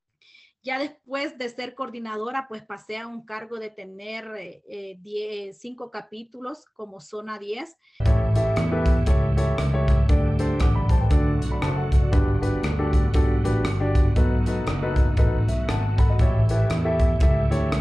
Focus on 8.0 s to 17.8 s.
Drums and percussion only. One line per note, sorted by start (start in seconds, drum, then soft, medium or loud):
8.06 kick loud
8.06 closed hi-hat medium
8.35 closed hi-hat medium
8.56 cross-stick medium
8.56 closed hi-hat medium
8.86 kick medium
8.86 closed hi-hat medium
9.06 kick loud
9.06 closed hi-hat medium
9.38 closed hi-hat medium
9.58 cross-stick medium
9.58 closed hi-hat medium
9.88 kick medium
9.88 closed hi-hat medium
10.09 kick loud
10.09 closed hi-hat medium
10.39 closed hi-hat medium
10.60 kick medium
10.60 cross-stick medium
10.60 closed hi-hat medium
10.89 kick medium
10.89 closed hi-hat medium
11.10 kick loud
11.10 closed hi-hat medium
11.42 closed hi-hat medium
11.62 cross-stick loud
11.62 closed hi-hat medium
11.92 kick medium
11.92 closed hi-hat medium
12.13 kick loud
12.13 closed hi-hat medium
12.43 closed hi-hat medium
12.63 cross-stick loud
12.63 closed hi-hat medium
12.93 kick medium
12.93 closed hi-hat medium
13.14 kick loud
13.14 closed hi-hat medium
13.45 closed hi-hat medium
13.65 cross-stick medium
13.65 closed hi-hat medium
13.95 kick medium
13.95 closed hi-hat medium
14.16 kick loud
14.16 closed hi-hat medium
14.46 closed hi-hat medium
14.67 cross-stick loud
14.67 closed hi-hat medium
14.96 kick medium
14.96 closed hi-hat medium
15.17 kick loud
15.17 closed hi-hat medium
15.48 closed hi-hat medium
15.69 cross-stick loud
15.69 closed hi-hat medium
15.98 kick medium
15.98 closed hi-hat medium
16.19 kick loud
16.19 closed hi-hat medium
16.49 closed hi-hat medium
16.70 cross-stick medium
16.70 closed hi-hat medium
17.00 kick medium
17.00 closed hi-hat medium
17.20 kick loud
17.20 closed hi-hat medium
17.52 closed hi-hat medium
17.72 cross-stick loud
17.72 closed hi-hat medium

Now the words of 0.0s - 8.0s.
Ya después de ser coordinadora, pues pasé a un cargo de tener eh, cinco capítulos como zona 10